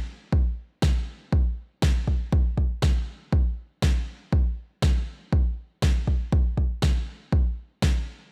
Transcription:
0.33 kick
0.82 kick, snare
1.33 kick
1.82 kick, snare
2.08 kick
2.33 kick
2.58 kick
2.82 kick, snare
3.33 kick
3.82 kick, snare
4.33 kick
4.82 kick, snare
5.33 kick
5.82 kick, snare
6.07 kick
6.32 kick
6.57 kick
6.82 kick, snare
7.32 kick
7.82 kick, snare

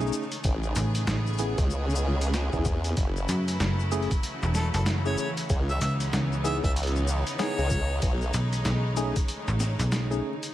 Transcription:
Already playing: B1 C#3 G#3 A3 D#4 C#5
0.00 A3 C#4 D#4 G#4, shaker
0.07 shaker
0.13 shaker
0.22 shaker
0.32 closed hi-hat, shaker
0.44 A1 C#3 B3 C#4 G#4, kick, closed hi-hat, shaker
0.63 shaker
0.75 A1 B4, closed hi-hat, shaker
0.95 closed hi-hat, shaker
1.07 A1, snare, closed hi-hat, shaker
1.26 shaker
1.29 shaker
1.33 shaker
1.35 shaker
1.36 closed hi-hat, shaker
1.39 B3 C#4 E4 G#4, shaker
1.58 C#2, kick, closed hi-hat, shaker
1.70 shaker
1.90 shaker
1.96 shaker
2.21 closed hi-hat, shaker
2.34 snare, closed hi-hat, shaker
2.53 E2 B3 C#4 E4 G#4, kick, shaker
2.65 kick, closed hi-hat, shaker
2.84 closed hi-hat, shaker
2.96 F#1 E3 F#3 A3 E4, kick, closed hi-hat, shaker
3.16 shaker
3.22 F#5
3.29 F#2, closed hi-hat, shaker
3.34 C#5
3.48 cross-stick, closed hi-hat, shaker
3.60 F#1, snare, closed hi-hat, shaker
3.80 shaker
3.92 A3 C#4 E4 G#4, closed hi-hat, shaker
4.03 closed hi-hat
4.11 kick, closed hi-hat, shaker
4.13 closed hi-hat
4.23 closed hi-hat, shaker
4.42 E1, shaker
4.55 A4, snare, shaker
4.74 F#1 A4, closed hi-hat, shaker
4.86 snare, closed hi-hat, shaker
5.06 A3 C#4 E4 G#4 C#5, shaker
5.18 C#5, shaker
5.37 closed hi-hat, shaker
5.50 C#2 E3 B3 D#4, kick, closed hi-hat, shaker
5.69 E5, shaker
5.81 C#2 E5 B5, closed hi-hat, shaker
6.00 cross-stick, closed hi-hat, shaker
6.02 cross-stick
6.04 cross-stick
6.06 cross-stick
6.08 cross-stick
6.10 D#5, cross-stick
6.12 C#2, cross-stick, snare, closed hi-hat, shaker
6.32 shaker
6.44 B3 D#4 E4 G#4 E5, closed hi-hat, shaker
6.64 C#2 E5, kick, closed hi-hat, shaker
6.76 closed hi-hat, shaker
6.83 closed hi-hat
6.87 closed hi-hat
6.96 shaker
7.08 shaker
7.27 closed hi-hat, shaker
7.39 B3 D#4 E4 G#4 C#5, snare, closed hi-hat, shaker
7.58 C#2, shaker
7.70 kick, shaker
8.02 B1 G#3 A3 D#4, kick, closed hi-hat, shaker
8.21 shaker
8.34 B1, closed hi-hat, shaker
8.53 cross-stick, closed hi-hat, shaker
8.65 B1, snare, closed hi-hat, shaker
8.97 A3 C#4 D#4 G#4, closed hi-hat, shaker
9.16 kick, closed hi-hat, shaker
9.28 closed hi-hat, shaker
9.48 A1, shaker
9.60 snare, shaker
9.79 B1, closed hi-hat, shaker
9.92 snare, closed hi-hat, shaker
10.11 A3 C#4 D#4 G#4, shaker
10.43 closed hi-hat, shaker

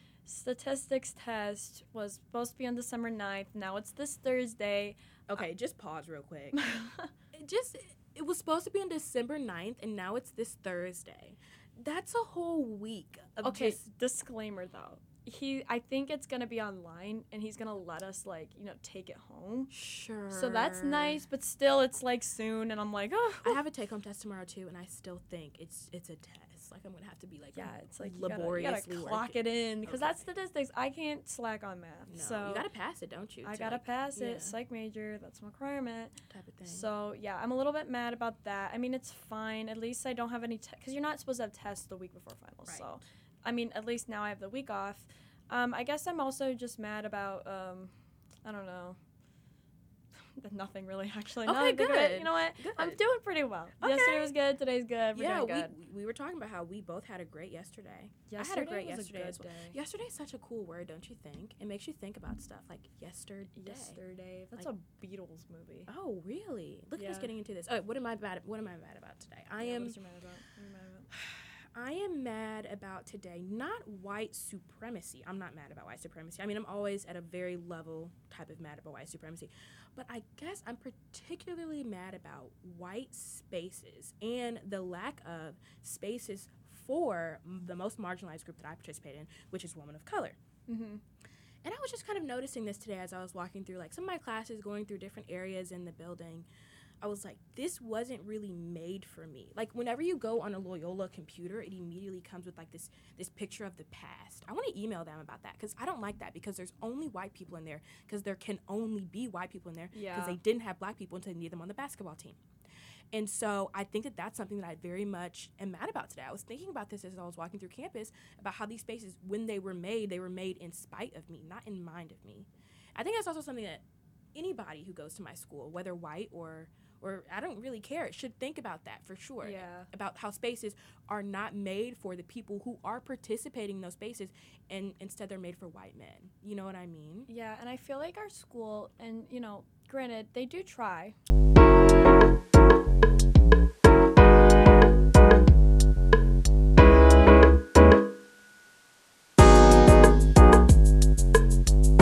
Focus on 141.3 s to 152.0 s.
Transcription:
Already playing: G#1
141.56 F#1 F#3 C#4 E4 A#4, kick
141.89 closed hi-hat
142.05 F#1 F#3 C#4 E4 A#4
142.21 cross-stick
142.54 G#1 F#3 C#4 E4 A#4, kick, closed hi-hat
142.70 cross-stick
142.87 F#1
143.03 cross-stick
143.20 closed hi-hat
143.35 A#1, kick
143.52 cross-stick
143.84 F#1 F#3 C#4 E4 A#4, kick, cross-stick, closed hi-hat
144.17 G#1 G#3 D#4 F#4 B4, kick
144.50 closed hi-hat
144.66 G#1 G#3 D#4 F#4 B4, kick
144.82 cross-stick
145.14 B1 G#3 D#4 F#4 B4, kick, closed hi-hat
145.31 cross-stick
145.47 G#1, kick
145.80 closed hi-hat
145.96 F#1
146.13 cross-stick
146.45 G#1, closed hi-hat
146.78 C#2 G#3 C#4 E4 B4, kick
147.10 closed hi-hat
147.27 C#2 G#3 C#4 E4 B4
147.43 cross-stick
147.75 D#2 G#3 C#4 E4 B4, closed hi-hat
147.92 cross-stick
149.38 G#1 F#3 B3 D#4 G#4, kick, crash, shaker
149.55 shaker
149.71 closed hi-hat, shaker
149.87 G#1 F#3 B3 D#4 G#4, kick, shaker
150.04 cross-stick, shaker
150.20 shaker
150.36 B1 F#3 B3 D#4 G#4, kick, closed hi-hat, shaker
150.53 cross-stick, shaker
150.69 G#1, kick, shaker
150.85 shaker
151.02 closed hi-hat, shaker
151.18 F#1, shaker
151.35 cross-stick, shaker
151.51 shaker
151.67 G#1, closed hi-hat, shaker
151.84 shaker

